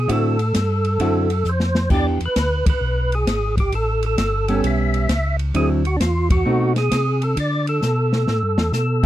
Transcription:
Already playing: tonewheel organ G#4
0.08 tonewheel organ A2, hollow-body jazz guitar D3 C4 E4 F#4, kick, ride
0.12 tonewheel organ A4
0.39 ride
0.54 tonewheel organ G2, kick, snare, hi-hat pedal, ride
0.85 ride
0.99 tonewheel organ F#2, hollow-body jazz guitar D3 C4 E4 F#4, kick, ride
1.30 ride
1.45 tonewheel organ F2, hi-hat pedal
1.49 tonewheel organ C5
1.60 snare
1.75 snare
1.90 tonewheel organ E2, hollow-body jazz guitar E3 B3 D4 G4, kick, crash
1.94 tonewheel organ D5
2.20 tonewheel organ E2, ride
2.26 tonewheel organ B4
2.36 tonewheel organ D2, kick, snare, hi-hat pedal, ride
2.66 tonewheel organ D2 B4, kick, ride
2.81 tonewheel organ B1
3.12 tonewheel organ G#4, ride
3.27 tonewheel organ G#1, kick, snare, hi-hat pedal, ride
3.57 tonewheel organ G4, kick, ride
3.72 tonewheel organ A1 A4, kick, ride
4.03 tonewheel organ A4, ride
4.18 tonewheel organ G1, kick, snare, hi-hat pedal, ride
4.48 hollow-body jazz guitar G3 B3 C#4, ride
4.64 tonewheel organ B1 E5, kick, ride
4.94 ride
5.09 tonewheel organ C#2, kick, snare, hi-hat pedal, ride
5.39 ride
5.54 tonewheel organ D2 G#4, hollow-body jazz guitar D3 F#3 C4 E4, kick, ride
5.85 tonewheel organ F#4, ride
5.96 tonewheel organ E2 D4, kick
6.00 tonewheel organ F4, snare, hi-hat pedal, ride
6.30 tonewheel organ F#4, kick, ride
6.45 tonewheel organ B2, hollow-body jazz guitar A3 C4 D#4
6.76 tonewheel organ G#4, snare, ride
6.91 tonewheel organ C3, kick, snare, hi-hat pedal, ride
7.22 tonewheel organ A4, ride
7.37 tonewheel organ D3 D5, kick, ride
7.67 tonewheel organ A4, ride
7.82 tonewheel organ B2, snare, hi-hat pedal
8.13 snare
8.28 tonewheel organ A2, snare
8.43 tonewheel organ G2
8.58 tonewheel organ E2, snare
8.72 tonewheel organ B2 A4, snare, hi-hat pedal

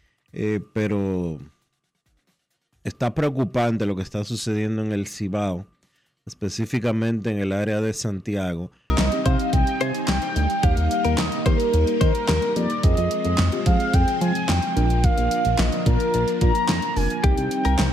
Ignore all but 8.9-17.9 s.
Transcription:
Already playing: string machine G3 C4 D#4, clean electric guitar A#4, soft synth lead D#5
8.98 analog synth bass C2, snare, clap, closed hi-hat
9.12 synth keys C4 D#4 G4, closed hi-hat
9.26 analog synth bass C3, synth keys C4 D#4 G4, clean electric guitar C5, soft synth lead F5, kick, closed hi-hat
9.39 closed hi-hat
9.53 analog synth bass C2, soft synth lead G5, kick, closed hi-hat
9.67 closed hi-hat
9.81 analog synth bass C3, clean electric guitar C5, soft synth lead G#5, closed hi-hat
9.95 closed hi-hat
10.08 analog synth bass C2, soft synth lead G5, snare, clap, closed hi-hat
10.22 closed hi-hat
10.36 analog synth bass D2, closed hi-hat
10.50 closed hi-hat
10.63 analog synth bass D#2, string machine A#3, synth keys A#3 D#4 G4, clean electric guitar G4, soft synth lead F5, kick, closed hi-hat
10.77 analog synth bass D#2, closed hi-hat
10.91 closed hi-hat
11.05 analog synth bass D#2, clean electric guitar A#4, closed hi-hat
11.18 analog synth bass D#2, soft synth lead D#5, snare, clap, closed hi-hat
11.32 closed hi-hat
11.46 analog synth bass D#3, synth keys A#3 D#4 G4, soft synth lead A#4, clean electric guitar C5, kick, closed hi-hat
11.60 closed hi-hat
11.74 analog synth bass D#2, closed hi-hat
11.87 closed hi-hat
12.01 analog synth bass D#3, soft synth lead A#4, clean electric guitar C5, kick, closed hi-hat
12.15 closed hi-hat
12.28 analog synth bass D#2, clean electric guitar A#4, snare, clap, closed hi-hat
12.42 closed hi-hat
12.56 analog synth bass F2, synth keys A#3 D#4 G4, soft synth lead D5, closed hi-hat
12.70 closed hi-hat
12.83 analog synth bass F2, string machine F3 G#3 C4, synth keys C4 F4 G#4, soft synth lead D#5, kick, closed hi-hat
12.97 analog synth bass F2, closed hi-hat
13.11 closed hi-hat
13.25 analog synth bass F2, closed hi-hat
13.38 analog synth bass F2, snare, clap, closed hi-hat
13.52 synth keys C4 F4 G4, closed hi-hat
13.66 analog synth bass F3, synth keys C4 F4 G#4, soft synth lead F5, kick, closed hi-hat
13.80 closed hi-hat
13.94 analog synth bass F2, soft synth lead G5, kick, closed hi-hat
14.08 closed hi-hat
14.21 analog synth bass F3, soft synth lead G#5, closed hi-hat
14.35 closed hi-hat
14.49 analog synth bass F2, soft synth lead G5, snare, clap, closed hi-hat
14.62 closed hi-hat
14.76 analog synth bass A#1, string machine A#3 D4, synth keys D4 F4 A#4, closed hi-hat
14.90 closed hi-hat
15.04 soft synth lead F5, kick, closed hi-hat
15.18 analog synth bass A#1, closed hi-hat
15.31 closed hi-hat
15.45 analog synth bass A#1, closed hi-hat
15.59 analog synth bass A#1, soft synth lead D#5, snare, clap, closed hi-hat
15.72 closed hi-hat
15.86 analog synth bass A#2, synth keys D4 F4 A#4, soft synth lead A#4, kick, closed hi-hat
16.00 closed hi-hat
16.14 analog synth bass A#1, closed hi-hat
16.28 closed hi-hat
16.41 analog synth bass A#2, soft synth lead A#5, kick, closed hi-hat
16.55 closed hi-hat
16.69 analog synth bass F2, snare, clap, closed hi-hat
16.82 closed hi-hat
16.96 analog synth bass F1, synth keys D4 F4 A#4, soft synth lead G#5, open hi-hat
17.10 closed hi-hat
17.23 analog synth bass C2, string machine G3 C4 D#4, synth keys C4 D#4 G4, clean electric guitar G4, soft synth lead G5, kick, closed hi-hat
17.37 analog synth bass C2, closed hi-hat
17.51 closed hi-hat
17.65 analog synth bass C2, clean electric guitar A#4, closed hi-hat
17.79 analog synth bass C2, snare, clap, closed hi-hat

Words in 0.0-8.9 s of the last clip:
eh, pero está preocupante lo que está sucediendo en el Cibao, específicamente en el área de Santiago,